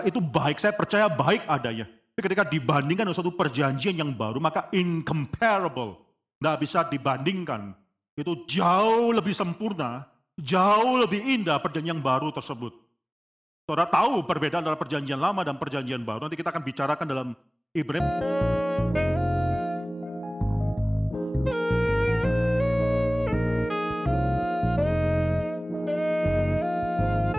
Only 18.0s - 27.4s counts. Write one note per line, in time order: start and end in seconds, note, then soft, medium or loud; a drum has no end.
18.00 18.18 F3 medium
18.00 18.19 A#3 medium
18.00 18.20 D#4 medium
18.00 18.17 F4 medium
18.00 18.21 G#4 medium
18.00 18.94 C5 medium
18.00 18.18 C#5 medium
18.18 18.89 F3 medium
18.18 18.90 A#3 medium
18.18 18.89 C#4 medium
18.18 18.91 D#4 medium
18.18 18.93 G#4 medium
18.18 muted fretless electric bass stroke soft
18.22 18.94 D#5 medium
18.41 18.54 A#1 medium
18.78 18.90 A#1 medium
18.90 19.53 F1 loud
18.90 20.26 F3 medium
18.90 20.27 A#3 medium
18.90 20.28 D#4 medium
18.94 19.17 D#4 medium
18.94 20.28 G#4 medium
18.94 20.29 C5 medium
19.16 19.88 F4 medium
20.03 20.22 F5 medium
20.23 20.58 G#5 medium
20.41 20.70 G#1 medium
20.61 20.95 D#5 medium
20.77 21.06 G#1 medium
21.10 21.79 F3 medium
21.10 21.79 A#3 medium
21.10 21.80 D#4 medium
21.10 21.80 G#4 medium
21.10 muted fretless electric bass stroke soft
21.15 21.81 C5 loud
21.34 21.47 C2 medium
21.46 21.53 C5 medium
21.50 22.25 A#4 loud
21.50 21.84 G#5 medium
21.70 21.83 A#1 medium
21.86 22.03 G#1 medium
21.86 22.05 A#5 medium
22.07 22.20 A1 medium
22.07 22.41 F#5 medium
22.21 23.28 A#1 medium
22.21 22.73 F3 medium
22.21 22.74 A#3 medium
22.21 22.74 D#4 medium
22.21 22.75 G#4 medium
22.21 22.62 C5 medium
22.26 22.75 C5 loud
22.60 23.29 C#5 loud
22.77 23.26 F3 medium
22.77 23.27 A#3 medium
22.77 23.27 D#4 medium
22.77 23.28 G#4 medium
22.82 23.29 D#5 medium
23.27 23.98 F3 medium
23.27 23.99 A#3 medium
23.27 23.34 A4 medium
23.31 23.62 A#1 loud
23.31 23.99 D#4 medium
23.31 24.00 G#4 medium
23.31 23.69 A#4 medium
23.31 24.00 A#4 medium
23.70 24.07 G#4 medium
23.90 muted fretless electric bass stroke soft
24.02 24.35 C2 medium
24.02 24.74 F3 medium
24.02 24.76 A#3 medium
24.02 24.76 D#4 medium
24.02 24.77 F4 medium
24.02 24.78 G#4 soft
24.07 24.13 C5 medium
24.13 24.82 C#5 medium
24.42 muted fretless electric bass stroke soft
24.63 24.75 A#1 medium
24.75 25.38 F1 medium
24.75 25.61 F3 medium
24.75 25.62 A#3 medium
24.75 25.58 D#4 medium
24.75 25.62 D#4 medium
24.75 24.86 F#4 medium
24.80 25.64 C5 medium
24.85 25.66 G#4 medium
25.69 26.19 F3 medium
25.69 26.20 A#3 medium
25.69 26.20 D#4 medium
25.73 26.21 G#4 medium
25.73 26.21 D#5 medium
25.87 26.63 D#4 medium
26.23 26.55 F#1 medium
26.23 26.91 F3 medium
26.23 26.92 A#3 medium
26.23 26.92 D#4 medium
26.23 26.93 G#4 medium
26.27 26.93 D#5 medium
26.62 27.33 F4 medium
26.82 muted fretless electric bass stroke soft
26.96 27.28 G#1 medium
26.96 27.38 F3 medium
26.96 27.38 A#3 medium
26.96 27.38 D#4 medium
26.96 27.38 G#4 medium
27.01 27.38 C5 medium
27.34 27.38 A#4 medium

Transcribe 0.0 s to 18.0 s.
itu baik, saya percaya baik adanya. Tapi ketika dibandingkan dengan suatu perjanjian yang baru, maka incomparable. Tidak bisa dibandingkan. Itu jauh lebih sempurna, jauh lebih indah perjanjian baru tersebut. Saudara tahu perbedaan antara perjanjian lama dan perjanjian baru. Nanti kita akan bicarakan dalam Ibrani